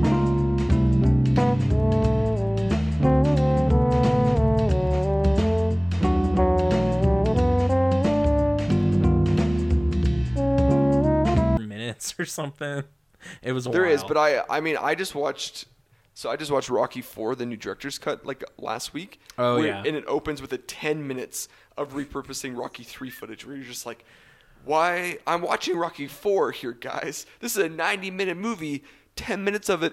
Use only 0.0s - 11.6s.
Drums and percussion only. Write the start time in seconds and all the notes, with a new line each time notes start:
0.04 snare, hi-hat pedal, ride, low conga, maracas
0.26 maracas
0.38 low conga, maracas
0.58 snare, ride, maracas
0.70 kick, ride, maracas
0.92 high conga, maracas
1.04 kick, maracas
1.25 ride, maracas
1.36 snare, hi-hat pedal, ride, maracas
1.59 snare, maracas
1.70 kick, low conga, maracas
1.92 ride, maracas
2.02 kick, ride, maracas
2.26 maracas
2.37 maracas
2.57 ride, high conga, maracas
2.70 snare, hi-hat pedal, ride, maracas
2.91 maracas
3.03 kick, low conga, maracas
3.24 snare, ride, maracas
3.36 ride, maracas
3.57 high conga, maracas
3.70 kick, maracas
3.91 snare, ride, maracas
4.03 snare, hi-hat pedal, ride, maracas
4.24 snare, maracas
4.36 kick, low conga, maracas
4.57 ride, maracas
4.69 kick, ride, maracas
4.91 snare, maracas
5.02 maracas
5.24 kick, ride, high conga, maracas
5.35 snare, hi-hat pedal, ride, maracas
5.58 maracas
5.71 low conga, maracas
5.91 snare, ride, maracas
6.03 kick, ride, maracas
6.24 high conga, maracas
6.36 kick, maracas
6.58 ride, maracas
6.70 snare, hi-hat pedal, ride, maracas
6.92 maracas
7.02 kick, low conga, maracas
7.25 ride, maracas
7.36 kick, ride, maracas
7.58 snare, maracas
7.70 maracas
7.91 ride, high conga, maracas
8.03 snare, hi-hat pedal, ride, maracas
8.24 kick, maracas
8.38 low conga, maracas
8.58 snare, ride, maracas
8.70 ride, maracas
8.92 high conga, maracas
9.04 kick, high conga, maracas
9.26 snare, ride, maracas
9.37 snare, hi-hat pedal, ride, maracas
9.59 maracas
9.70 kick, low conga, maracas
9.92 ride, high conga, maracas
10.03 kick, ride, high conga, maracas
10.25 maracas
10.37 maracas
10.58 kick, ride, high conga, maracas
10.70 maracas
10.92 maracas
11.04 low conga, maracas
11.25 snare, maracas
11.37 kick, ride, maracas